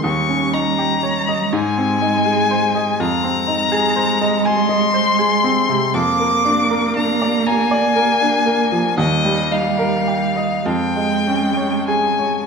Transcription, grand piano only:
\new Staff \with { instrumentName = "Grand piano" } { \time 6/8 \key aes \major \tempo 4. = 40 ees,16 des'16 ees'16 g'16 des''16 ees''16 aes,16 c'16 ees'16 aes'16 c''16 ees''16 | \key bes \dorian f,16 c'16 ees'16 aes'16 c''16 ees''16 aes''16 ees''16 c''16 aes'16 c'16 c16 | f,16 bes16 d'16 bes'16 d'16 d''16 bes''16 d''16 bes'16 d'16 bes16 f16 | ees,16 g16 ees'16 bes'16 g'16 ees''16 f,16 aes16 des'16 des''16 aes'16 des''16 | }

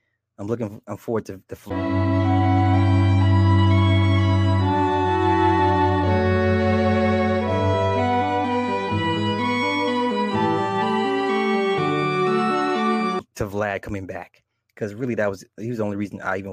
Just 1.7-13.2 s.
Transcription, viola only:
\new Staff \with { instrumentName = "Viola" } { \time 6/8 \key d \major \tempo 4. = 42 cis'4. cis'4. | d'8 e'8 d'8 a4. | d16 g16 b16 d'16 b16 g16 e16 gis16 b16 d'16 b16 gis16 | e16 g16 a16 cis'16 a16 g16 d16 fis16 a16 d'16 a16 fis16 | }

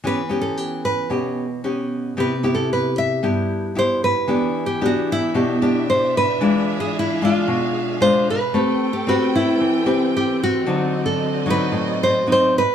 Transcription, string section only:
\new Staff \with { instrumentName = "String section" } { \time 4/4 \key e \minor \tempo 4 = 113 << { r1 | r1 | <d' g' e''>1 | <gis' f''>1 |
<a' b' g''>1 | <fis' d'' ees''>1 | } \\ { r1 | r1 | r1 | r1 |
c'1~ | c'1 | } >> }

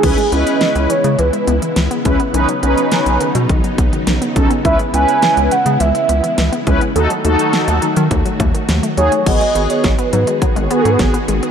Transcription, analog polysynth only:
\new Staff \with { instrumentName = "Analog polysynth" } { \time 4/4 \key cis \minor \tempo 4 = 104 <cis' e' b'>16 r16 <cis' e' b'>4 r2 <cis' e' b'>16 r16 | <cis' dis' b'>16 r16 <cis' dis' b'>4 r2 <cis' dis' a'>16 r16 | <cis' e' b'>16 r16 <cis' e' b'>4 r2 <cis' e' b'>16 r16 | <dis' fis' a'>16 r16 <dis' fis' a'>4 r2 <dis' fis' gis'>16 r16 |
<b fis' gis'>4 r4. <b fis' gis'>4 r8 | }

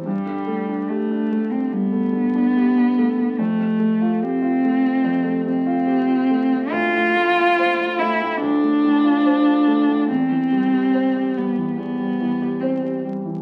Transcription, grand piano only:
\new Staff \with { instrumentName = "Grand piano" } { \time 4/4 \key c \major \tempo 4 = 72 g,16 d16 a16 d'16 g'16 d'16 a16 d16 g,16 a16 d16 d'16 g'16 d'16 a16 d16 | f,16 c16 a16 f'16 g'16 f'16 a16 c16 f,16 a16 c16 f'16 g'16 f'16 a16 c16 | d,16 a,16 a16 f'16 c''16 f'16 a16 a,16 d,16 a16 a,16 f'16 c''16 f'16 a16 a,16 | e,16 e16 g16 g'16 c''16 g'16 g16 e16 e,16 g16 e16 g'16 c''16 g'16 g16 e16 | }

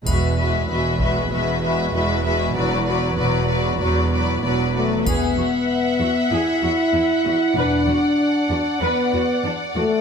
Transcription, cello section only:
\new Staff \with { instrumentName = "Cello section" } { \clef bass \time 4/4 \key e \major \tempo 4 = 96 e,4 e,4 e,4 e,4 | e,4 e,4 e,4 e,4 | e,8 e,8 r8 e,8 e,8 e,8 e,8 e,8 | e,8 e,8 r8 e,8 e,8 e,8 e,8 e,8 | }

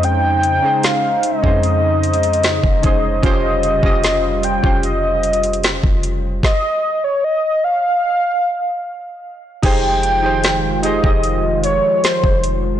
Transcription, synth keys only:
\new Staff \with { instrumentName = "Synth keys" } { \time 4/4 \key f \minor \tempo 4 = 75 <des' ees' aes' c''>8 r16 <des' ees' aes' c''>8. r16 <des' ees' aes' c''>4~ <des' ees' aes' c''>16 r8 <des' ees' aes' c''>16 r16 | <des' f' g' c''>8 r16 <des' f' g' ees''>8. r16 <des' f' g' c''>4~ <des' f' g' c''>16 r4 | r1 | <ees' g' aes' c''>8 r16 <ees' g' aes' c''>8 r16 <ees' g' aes' c''>16 <ees' g' aes' ees''>4~ <ees' g' aes' ees''>16 r4 | }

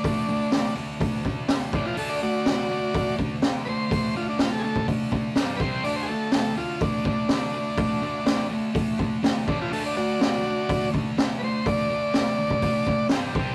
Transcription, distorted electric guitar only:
\new Staff \with { instrumentName = "Distorted electric guitar" } { \clef bass \time 4/4 \key d \mixolydian \tempo 4 = 124 <d a>8 <d a>8 <d a>8 <d a>8 <d a>8 <d a>8 <d a>8 <a, e a>8 | <d a d'>8 <d a>8 <d a>8 <d a>8 <d a>8 <d a>8 <d a>8 <d a>8 | <d a>8 <d a>8 <d a>8 <d a>8 <d a>8 <d a>8 <g, d g>8 <c g c'>8 | <d a d'>8 <d a>8 <d a>8 <d a>8 <d a>8 <d a>8 <d a>8 <d a>8 |
<d a>8 <d a>8 <d a>8 <d a>8 <d a>8 <d a>8 <d a>8 <a, e a>8 | <d a d'>8 <d a>8 <d a>8 <d a>8 <d a>8 <d a>8 <d a>8 <d a>8 | <d a>8 <d a>8 <d a>8 <d a>8 <d a>8 <d a>8 <g, d g>8 <c g c'>8 | }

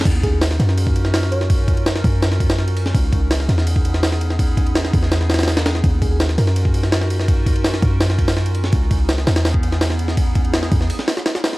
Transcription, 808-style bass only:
\new Staff \with { instrumentName = "808-style bass" } { \clef bass \time 4/4 \key ees \phrygian \tempo 4 = 166 ees,4. ges,2~ ges,8~ | ges,4. ges,2~ ges,8 | des,4. fes,2~ fes,8~ | fes,4. fes,2~ fes,8 |
ees,4. ges,2~ ges,8~ | ges,4. ges,2~ ges,8 | des,4. fes,2~ fes,8~ | fes,4. fes,8 r2 | }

